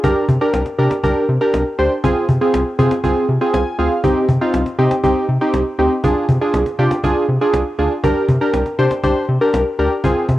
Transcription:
0.04 0.13 C2 loud
0.04 0.25 D4 medium
0.04 0.25 G4 medium
0.04 0.25 A#4 medium
0.04 cajon bass loud
0.29 0.38 C3 loud
0.29 cajon bass medium
0.41 0.63 D4 medium
0.41 0.63 G4 medium
0.41 0.63 A#4 medium
0.54 0.63 C2 loud
0.54 cajon slap loud
0.66 cajon slap medium
0.79 0.88 C3 medium
0.79 0.93 D4 medium
0.79 0.93 G4 medium
0.79 0.93 A#4 medium
0.91 cajon slap loud
1.04 1.13 C2 loud
1.04 1.25 D4 medium
1.04 1.25 G4 medium
1.04 1.25 A#4 medium
1.04 cajon bass medium
1.29 1.38 C3 loud
1.29 cajon slap soft
1.41 1.63 D4 medium
1.41 1.63 G4 medium
1.41 1.63 A#4 medium
1.54 1.63 C2 loud
1.54 cajon slap loud
1.79 1.88 D2 medium
1.79 1.93 D4 medium
1.79 1.93 G4 medium
1.79 1.93 C5 medium
1.79 cajon slap soft
2.04 2.13 C2 loud
2.04 2.25 C4 medium
2.04 2.25 F4 medium
2.04 2.25 G#4 loud
2.04 cajon bass loud
2.29 2.38 C3 loud
2.29 cajon bass medium
2.41 2.63 C4 medium
2.41 2.63 F4 medium
2.41 2.63 G#4 medium
2.54 2.63 C2 loud
2.54 cajon slap loud
2.79 2.88 C3 loud
2.79 2.93 C4 medium
2.79 2.93 F4 medium
2.79 2.93 G#4 loud
2.79 cajon bass medium
2.91 cajon slap loud
3.03 3.13 C2 loud
3.03 3.25 C4 medium
3.03 3.25 F4 medium
3.03 3.25 G#4 loud
3.03 cajon bass medium
3.29 3.38 C3 loud
3.29 cajon slap soft
3.41 3.63 C4 medium
3.41 3.63 F4 medium
3.41 3.63 G#4 medium
3.53 3.63 C2 medium
3.53 3.77 G#5 medium
3.53 cajon slap loud
3.79 3.88 D2 medium
3.79 3.93 C4 medium
3.79 3.93 F4 medium
3.79 3.93 G#4 medium
3.79 4.02 F5 medium
4.04 4.13 C2 loud
4.04 4.25 C4 medium
4.04 4.25 D#4 medium
4.04 4.25 G4 medium
4.04 cajon bass loud
4.29 4.38 C3 loud
4.29 cajon bass loud
4.41 4.63 C4 medium
4.41 4.63 D#4 medium
4.41 4.63 F4 medium
4.54 4.63 C2 loud
4.54 cajon slap loud
4.66 cajon slap medium
4.79 4.88 C3 loud
4.79 4.93 C4 medium
4.79 4.93 D#4 medium
4.79 4.93 G4 loud
4.91 cajon slap loud
5.04 5.13 C2 loud
5.04 5.25 C4 medium
5.04 5.25 D#4 medium
5.04 5.25 G4 medium
5.04 cajon bass medium
5.29 5.38 C3 loud
5.29 cajon slap soft
5.41 5.63 C4 medium
5.41 5.63 D#4 medium
5.41 5.63 G4 medium
5.54 5.63 C2 medium
5.54 cajon slap loud
5.79 5.88 D2 medium
5.79 5.93 C4 medium
5.79 5.93 D#4 medium
5.79 5.93 G4 medium
5.79 cajon slap soft
6.04 6.13 C2 loud
6.04 6.25 D4 medium
6.04 6.25 F4 medium
6.04 6.25 G#4 medium
6.04 cajon bass loud
6.29 6.38 C3 loud
6.29 cajon bass loud
6.41 6.63 D4 medium
6.41 6.63 F4 medium
6.41 6.63 G#4 medium
6.54 6.63 C2 loud
6.54 cajon slap loud
6.66 cajon slap medium
6.79 6.88 C3 loud
6.79 6.93 D4 medium
6.79 6.93 F4 medium
6.79 6.93 G4 loud
6.91 cajon slap loud
7.03 7.13 C2 loud
7.03 7.25 D4 medium
7.03 7.25 F4 medium
7.03 7.25 G#4 loud
7.03 cajon bass medium
7.29 7.38 C3 loud
7.29 cajon slap soft
7.41 7.63 D4 medium
7.41 7.63 F4 medium
7.41 7.63 G#4 medium
7.53 7.63 C2 loud
7.53 cajon slap loud
7.79 7.88 D2 medium
7.79 7.93 D4 medium
7.79 7.93 F4 medium
7.79 7.93 G#4 medium
8.04 8.13 C2 loud
8.04 8.25 D4 medium
8.04 8.25 G4 medium
8.04 8.25 A#4 loud
8.04 cajon bass loud
8.29 8.38 C3 loud
8.29 cajon bass loud
8.41 8.63 D4 medium
8.41 8.63 G4 medium
8.41 8.63 A#4 medium
8.54 8.63 C2 loud
8.54 cajon slap loud
8.66 cajon slap medium
8.79 8.88 C3 loud
8.79 8.93 D4 medium
8.79 8.93 G4 medium
8.79 8.93 C5 loud
8.91 cajon slap loud
9.04 9.13 C2 loud
9.04 9.25 D4 medium
9.04 9.25 G4 medium
9.04 9.25 C5 medium
9.04 cajon bass medium
9.29 9.38 C3 loud
9.29 cajon slap soft
9.41 9.63 D4 medium
9.41 9.63 G4 medium
9.41 9.63 A#4 medium
9.54 9.63 C2 loud
9.54 cajon slap loud
9.79 9.88 D2 medium
9.79 9.93 D4 medium
9.79 9.93 G4 medium
9.79 9.93 A#4 medium
9.79 cajon slap soft
10.04 10.13 C2 loud
10.04 10.25 C4 medium
10.04 10.25 F4 medium
10.04 10.25 G#4 medium
10.04 cajon bass loud
10.29 10.38 C3 loud
10.29 cajon bass medium

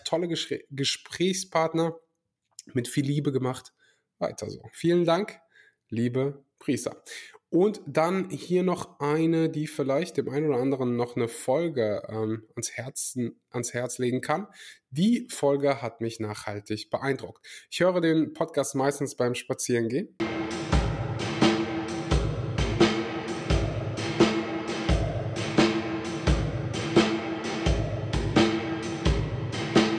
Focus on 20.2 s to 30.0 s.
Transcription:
20.51 closed hi-hat medium
20.72 kick loud
20.72 snare soft
20.72 closed hi-hat medium
21.19 snare soft
21.19 closed hi-hat medium
21.41 snare loud
21.41 closed hi-hat medium
21.88 closed hi-hat medium
22.11 kick loud
22.11 closed hi-hat medium
22.58 kick medium
22.58 snare soft
22.58 closed hi-hat medium
22.80 snare loud
22.80 closed hi-hat medium
23.28 closed hi-hat medium
23.50 kick loud
23.50 snare soft
23.50 closed hi-hat medium
23.97 snare soft
23.97 closed hi-hat medium
24.20 snare loud
24.20 closed hi-hat medium
24.68 snare soft
24.68 closed hi-hat medium
24.89 kick loud
24.89 closed hi-hat medium
25.36 snare soft
25.36 closed hi-hat medium
25.57 snare loud
25.57 closed hi-hat medium
26.04 closed hi-hat medium
26.27 kick loud
26.27 snare soft
26.27 closed hi-hat medium
26.74 snare soft
26.74 closed hi-hat medium
26.96 snare loud
26.96 closed hi-hat medium
27.44 snare soft
27.44 closed hi-hat medium
27.66 kick loud
27.66 closed hi-hat medium
28.13 kick medium
28.13 closed hi-hat medium
28.36 snare loud
28.36 closed hi-hat medium
28.82 closed hi-hat medium
29.05 kick loud
29.05 snare soft
29.05 closed hi-hat medium
29.52 snare soft
29.52 closed hi-hat medium
29.75 snare loud
29.75 closed hi-hat medium

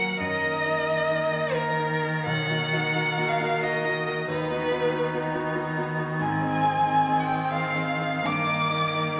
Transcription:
0.00 0.23 D#2 medium
0.00 0.22 F#3 medium
0.00 0.23 A#3 medium
0.00 0.23 F#4 medium
0.00 0.23 A#4 medium
0.00 2.22 A#4 medium
0.00 0.19 F#5 loud
0.20 0.42 F#2 loud
0.20 4.28 D#3 medium
0.20 1.56 D#5 loud
0.42 0.62 A#3 medium
0.42 0.63 D#4 medium
0.42 0.63 A#4 medium
0.65 0.85 A#3 medium
0.65 0.85 D#4 medium
0.65 0.86 A#4 medium
0.87 1.07 A#3 medium
0.87 1.08 D#4 medium
0.87 1.08 A#4 medium
1.10 1.30 A#3 medium
1.10 1.30 D#4 medium
1.10 1.30 A#4 medium
1.32 1.52 A#3 medium
1.32 1.52 D#4 medium
1.32 1.52 A#4 medium
1.55 1.76 A#3 medium
1.55 1.76 D#4 medium
1.55 2.25 A#4 loud
1.55 1.76 A#4 medium
1.78 2.00 A#3 medium
1.78 2.00 D#4 medium
1.78 2.00 A#4 medium
2.03 2.24 A#3 medium
2.03 2.24 D#4 medium
2.03 2.24 A#4 medium
2.24 2.48 B1 loud
2.24 4.23 A#4 medium
2.24 3.30 F#5 loud
2.49 2.70 A#3 medium
2.49 2.69 D#4 medium
2.49 2.70 F#4 medium
2.72 2.92 A#3 medium
2.72 2.93 D#4 medium
2.72 2.93 F#4 medium
2.94 3.14 A#3 medium
2.94 3.15 D#4 medium
2.94 3.15 F#4 medium
3.17 3.38 A#3 medium
3.17 3.38 D#4 medium
3.17 3.38 F#4 medium
3.29 3.64 F5 loud
3.39 3.59 A#3 medium
3.39 3.60 D#4 medium
3.39 3.60 F#4 medium
3.62 3.82 A#3 medium
3.62 3.82 D#4 medium
3.62 3.82 F#4 medium
3.62 4.28 D#5 loud
3.84 4.04 A#3 medium
3.84 4.04 D#4 medium
3.84 4.04 F#4 medium
4.07 4.26 A#3 medium
4.07 4.26 D#4 medium
4.07 4.26 F#4 medium
4.28 4.49 D#2 medium
4.28 8.20 D#3 loud
4.28 6.21 D#4 medium
4.28 5.54 B4 loud
4.50 4.70 B3 medium
4.50 4.70 D#4 medium
4.50 4.70 F#4 medium
4.72 4.91 B3 medium
4.72 4.91 D#4 medium
4.72 4.91 F#4 medium
4.93 5.12 B3 medium
4.93 5.12 D#4 medium
4.93 5.12 F#4 medium
5.13 5.32 B3 medium
5.13 5.32 D#4 medium
5.13 5.33 F#4 medium
5.34 5.53 B3 medium
5.34 5.53 D#4 medium
5.34 5.53 F#4 medium
5.54 5.74 B3 medium
5.54 5.74 D#4 medium
5.54 5.74 F#4 medium
5.77 5.96 B3 medium
5.77 5.96 D#4 medium
5.77 5.96 F#4 medium
5.98 6.17 B3 medium
5.98 6.17 D#4 medium
5.98 6.17 F#4 medium
6.19 6.41 G#2 loud
6.19 8.25 C4 loud
6.19 7.21 G#5 loud
6.41 6.61 C4 medium
6.41 6.61 D#4 medium
6.41 6.61 G#4 medium
6.63 6.83 C4 medium
6.63 6.83 D#4 medium
6.63 6.84 G#4 medium
6.85 7.05 C4 medium
6.85 7.06 D#4 medium
6.85 7.06 G#4 medium
7.07 7.27 C4 medium
7.07 7.27 D#4 medium
7.07 7.28 G#4 medium
7.19 7.52 G5 loud
7.29 7.49 C4 medium
7.29 7.49 D#4 medium
7.29 7.50 G#4 medium
7.52 7.73 C4 medium
7.52 7.73 D#4 medium
7.52 7.73 G#4 medium
7.52 8.28 F5 loud
7.74 7.97 C4 medium
7.74 7.97 D#4 medium
7.74 7.97 G#4 medium
7.99 8.21 C4 medium
7.99 8.21 D#4 medium
7.99 8.21 G#4 medium
8.23 8.46 G2 loud
8.23 9.20 D#3 loud
8.23 9.20 A#3 loud
8.23 9.20 D6 loud
8.47 8.68 A#3 medium
8.47 8.68 D#4 medium
8.47 8.68 A#4 medium
8.70 8.91 A#3 medium
8.70 8.91 D#4 medium
8.70 8.91 A#4 medium
8.94 9.14 A#3 medium
8.94 9.15 D#4 medium
8.94 9.15 A#4 medium
9.16 9.20 A#3 medium

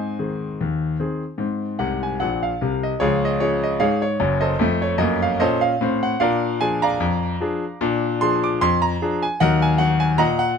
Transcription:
0.00 0.14 G#2 medium
0.00 0.19 C4 medium
0.00 2.58 C5 medium
0.00 2.58 D#5 medium
0.00 2.01 G#5 medium
0.19 0.42 D#3 soft
0.19 0.42 C4 soft
0.19 0.42 G#4 soft
0.61 0.95 D#2 medium
0.99 1.22 D#3 soft
0.99 1.22 C4 soft
0.99 1.23 G#4 soft
1.38 1.73 G#2 medium
1.38 1.62 C4 soft
1.79 2.10 C2 medium
1.79 2.10 C3 medium
1.79 2.02 F#5 medium
2.03 2.21 G#5 medium
2.20 2.51 A#1 medium
2.20 2.51 A#2 medium
2.20 2.43 F#5 medium
2.43 2.83 F5 medium
2.61 2.92 C2 medium
2.61 2.92 C3 medium
2.83 3.02 D#5 medium
3.00 3.35 C#2 loud
3.00 3.24 F3 medium
3.00 3.22 F4 medium
3.00 3.22 G#4 medium
3.00 3.23 C#5 loud
3.25 3.42 D#5 medium
3.40 3.63 F3 medium
3.40 3.63 C#4 medium
3.40 3.64 G#4 medium
3.40 3.63 C#5 medium
3.63 3.82 D#5 medium
3.80 4.15 G#2 medium
3.80 4.01 G#4 medium
3.80 4.00 C#5 medium
3.80 4.03 F5 loud
4.02 4.43 C#5 medium
4.20 4.53 F#1 medium
4.20 4.53 F#2 medium
4.41 4.80 A4 medium
4.41 4.80 C5 medium
4.41 4.82 D#5 medium
4.59 4.92 F2 medium
4.59 4.93 A3 medium
4.82 5.01 C#5 medium
4.98 5.31 F#2 medium
4.98 5.33 A#3 medium
4.98 5.22 D#5 medium
5.22 5.41 F5 medium
5.40 5.72 A#2 medium
5.40 5.73 C#4 medium
5.40 5.62 A4 medium
5.40 5.61 C5 medium
5.40 5.62 D#5 loud
5.61 6.02 F5 loud
5.81 6.13 A2 medium
5.81 6.14 C4 medium
6.03 6.21 F#5 medium
6.20 6.55 A#2 medium
6.20 6.44 D4 medium
6.20 6.58 A#4 medium
6.20 6.58 D5 medium
6.20 6.61 F5 loud
6.61 6.83 F3 medium
6.61 6.83 D4 medium
6.61 6.83 G#4 medium
6.61 6.83 G#5 loud
6.82 7.77 D5 medium
6.82 7.77 F5 medium
6.82 7.81 A#5 loud
7.00 7.35 F2 medium
7.40 7.63 F3 medium
7.40 7.63 D4 medium
7.40 7.63 G#4 medium
7.81 8.15 A#2 loud
7.81 8.04 D4 medium
8.21 8.43 F3 medium
8.21 8.43 D4 medium
8.21 8.44 G#4 medium
8.21 8.43 C6 loud
8.44 8.61 D6 medium
8.61 8.95 F2 medium
8.61 8.83 C6 loud
8.82 9.22 A#5 loud
9.02 9.24 F3 medium
9.02 9.24 D4 medium
9.02 9.24 G#4 medium
9.22 9.40 G#5 medium
9.40 9.75 D#2 loud
9.40 9.64 F#3 medium
9.40 9.62 A#4 medium
9.40 9.61 D#5 medium
9.40 9.62 F#5 loud
9.62 9.80 G#5 loud
9.78 10.01 F#3 medium
9.78 10.02 D#4 medium
9.78 10.02 F#4 medium
9.78 10.01 F#5 loud
10.00 10.19 G#5 loud
10.18 10.53 A#2 loud
10.18 10.40 D#5 medium
10.18 10.37 F#5 medium
10.18 10.41 A#5 loud
10.39 10.58 F#5 loud

